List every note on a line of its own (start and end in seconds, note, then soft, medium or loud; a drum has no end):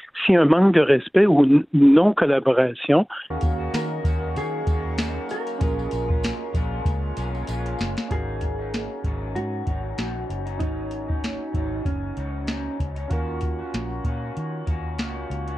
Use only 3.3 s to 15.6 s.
3.30 3.59 D#3 medium
3.30 3.60 A#3 medium
3.30 3.59 C#4 medium
3.30 5.56 C#4 medium
3.30 3.57 F#4 medium
3.30 3.74 F#4 loud
3.30 5.57 F#4 medium
3.30 5.58 F#4 medium
3.30 5.62 A#4 medium
3.30 8.07 A#4 medium
3.30 5.57 D#5 medium
3.30 5.57 F5 medium
3.30 8.07 C#6 medium
3.41 3.68 D#2 loud
3.41 kick loud
3.41 closed hi-hat medium
3.41 tambourine soft
3.58 4.04 A#3 soft
3.58 4.05 C#4 medium
3.58 4.04 F#4 medium
3.74 3.99 D#3 loud
3.74 4.37 A#4 loud
3.74 snare loud
3.74 closed hi-hat loud
3.74 tambourine medium
4.04 4.38 D#2 medium
4.04 4.65 D#3 medium
4.04 4.68 A#3 medium
4.04 4.68 C#4 medium
4.04 4.69 F#4 medium
4.04 kick loud
4.04 closed hi-hat medium
4.04 tambourine medium
4.36 4.61 D#3 loud
4.36 5.31 G#4 loud
4.36 closed hi-hat medium
4.36 tambourine medium
4.66 5.17 D#2 loud
4.66 4.96 D#3 medium
4.66 4.97 A#3 medium
4.66 4.99 C#4 medium
4.66 5.00 F#4 medium
4.66 kick medium
4.66 closed hi-hat medium
4.66 tambourine soft
4.97 5.60 D#3 medium
4.97 5.61 A#3 medium
4.97 5.61 C#4 medium
4.97 5.62 F#4 medium
4.97 snare loud
4.97 closed hi-hat medium
4.97 tambourine medium
5.29 7.45 A#4 medium
5.29 closed hi-hat medium
5.29 tambourine medium
5.47 closed hi-hat medium
5.47 tambourine soft
5.59 5.86 A#1 loud
5.59 6.09 A#2 medium
5.59 6.10 G#3 medium
5.59 8.06 C#4 medium
5.59 6.09 C#4 medium
5.59 8.07 F4 medium
5.59 8.07 G#4 medium
5.59 8.09 F5 medium
5.59 8.09 G#5 medium
5.59 kick loud
5.59 closed hi-hat loud
5.59 tambourine soft
5.63 6.07 F4 medium
5.63 8.08 A#4 medium
5.79 tambourine soft
5.91 6.31 A#1 loud
5.91 closed hi-hat medium
5.91 tambourine soft
6.08 6.54 G#3 medium
6.08 6.55 C#4 medium
6.08 6.54 F4 medium
6.08 kick loud
6.23 snare loud
6.23 closed hi-hat loud
6.23 tambourine medium
6.53 6.80 A#1 loud
6.53 7.15 A#2 medium
6.53 7.17 G#3 medium
6.53 7.18 C#4 medium
6.53 7.18 F4 medium
6.53 kick medium
6.53 closed hi-hat medium
6.53 tambourine medium
6.85 7.11 C#2 loud
6.85 kick loud
6.85 closed hi-hat medium
6.85 tambourine soft
7.16 7.42 B1 medium
7.16 7.46 A#2 medium
7.16 7.47 G#3 medium
7.16 7.49 C#4 medium
7.16 7.50 F4 medium
7.16 closed hi-hat medium
7.16 tambourine soft
7.35 tambourine soft
7.47 7.74 A#1 medium
7.47 8.10 A#2 medium
7.47 8.11 G#3 medium
7.47 8.12 C#4 medium
7.47 8.12 F4 medium
7.47 closed hi-hat medium
7.47 tambourine medium
7.66 closed hi-hat medium
7.79 7.94 F#1 medium
7.79 snare medium
7.79 closed hi-hat medium
7.79 tambourine medium
7.97 snare medium
7.97 closed hi-hat medium
8.09 8.87 G#1 medium
8.09 8.59 G#2 medium
8.09 8.59 F#3 medium
8.09 10.56 C#4 medium
8.09 8.59 C#4 medium
8.09 10.57 D#4 medium
8.09 8.57 D#4 medium
8.09 10.57 F#4 medium
8.09 9.35 G#4 loud
8.09 kick medium
8.09 closed hi-hat medium
8.14 10.58 A#4 medium
8.41 kick medium
8.41 closed hi-hat medium
8.59 9.04 F#3 soft
8.59 9.05 C#4 soft
8.59 9.04 D#4 medium
8.74 snare loud
8.74 closed hi-hat medium
9.04 9.37 G#1 medium
9.04 9.65 G#2 medium
9.04 9.67 F#3 medium
9.04 9.69 C#4 medium
9.04 9.69 D#4 medium
9.04 kick medium
9.04 closed hi-hat medium
9.35 9.61 G#2 loud
9.35 10.65 F#4 medium
9.35 closed hi-hat medium
9.66 9.92 G#1 medium
9.66 9.96 G#2 medium
9.66 9.98 F#3 medium
9.66 9.99 C#4 medium
9.66 10.00 D#4 medium
9.66 kick medium
9.66 closed hi-hat medium
9.98 10.23 A#1 medium
9.98 10.47 G#2 medium
9.98 10.47 F#3 medium
9.98 10.46 C#4 medium
9.98 10.44 D#4 medium
9.98 snare medium
9.98 closed hi-hat medium
10.30 10.61 F#1 medium
10.30 closed hi-hat medium
10.46 10.60 F#3 soft
10.46 10.61 C#4 soft
10.46 10.60 D#4 soft
10.46 closed hi-hat soft
10.58 11.37 G#1 medium
10.58 11.09 G#2 medium
10.58 11.10 F#3 medium
10.58 13.05 C#4 medium
10.58 13.06 D#4 medium
10.58 11.85 D#4 medium
10.58 13.07 F#4 medium
10.58 kick medium
10.58 closed hi-hat medium
10.62 11.10 C#4 medium
10.62 11.07 D#4 medium
10.62 13.08 C#5 medium
10.91 closed hi-hat medium
11.09 11.54 F#3 soft
11.09 11.55 C#4 soft
11.09 11.54 D#4 soft
11.09 kick medium
11.24 snare medium
11.24 closed hi-hat loud
11.53 11.80 G#1 medium
11.53 12.15 G#2 medium
11.53 12.17 F#3 medium
11.53 12.18 C#4 medium
11.53 12.19 D#4 medium
11.53 kick medium
11.53 closed hi-hat medium
11.85 12.11 F#1 medium
11.85 12.76 C#4 medium
11.85 kick medium
11.85 closed hi-hat medium
12.16 12.67 C#2 medium
12.16 12.46 G#2 soft
12.16 12.47 F#3 medium
12.16 12.48 C#4 medium
12.16 12.49 D#4 medium
12.16 closed hi-hat medium
12.47 12.96 G#2 medium
12.47 12.97 F#3 medium
12.47 12.96 C#4 medium
12.47 12.94 D#4 medium
12.47 snare loud
12.47 closed hi-hat medium
12.80 13.05 C#2 medium
12.80 kick medium
12.80 closed hi-hat medium
12.96 13.10 F#3 soft
12.96 13.11 C#4 soft
12.96 13.10 D#4 medium
12.96 closed hi-hat soft
13.08 13.61 D#2 medium
13.08 13.59 D#3 medium
13.08 13.60 A#3 medium
13.08 15.56 C#4 medium
13.08 15.56 F4 medium
13.08 15.57 F#4 medium
13.08 kick loud
13.08 closed hi-hat medium
13.12 13.60 C#4 medium
13.12 13.58 F#4 medium
13.12 15.58 A#4 medium
13.41 kick medium
13.41 closed hi-hat medium
13.59 14.04 A#3 soft
13.59 14.05 C#4 soft
13.59 14.05 F#4 medium
13.74 13.99 A#1 medium
13.74 snare medium
13.74 closed hi-hat loud
14.04 14.30 A#2 medium
14.04 14.66 D#3 medium
14.04 14.66 A#3 medium
14.04 14.68 C#4 medium
14.04 14.70 F#4 medium
14.04 kick medium
14.04 closed hi-hat medium
14.37 14.62 D#3 medium
14.37 closed hi-hat medium
14.66 14.99 D#2 medium
14.66 14.97 D#3 medium
14.66 14.99 A#3 medium
14.66 14.99 C#4 medium
14.66 15.00 F#4 medium
14.66 kick medium
14.66 closed hi-hat medium
14.98 15.24 C#2 medium
14.98 15.47 D#3 medium
14.98 15.48 A#3 medium
14.98 15.47 C#4 medium
14.98 15.45 F#4 medium
14.98 snare medium
14.98 closed hi-hat medium
15.30 15.58 C#2 medium
15.30 closed hi-hat medium
15.46 15.58 A#3 soft
15.46 15.58 C#4 medium
15.46 15.58 F#4 soft
15.46 closed hi-hat medium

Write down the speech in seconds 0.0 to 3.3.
A un manque de respect ou une non-collaboration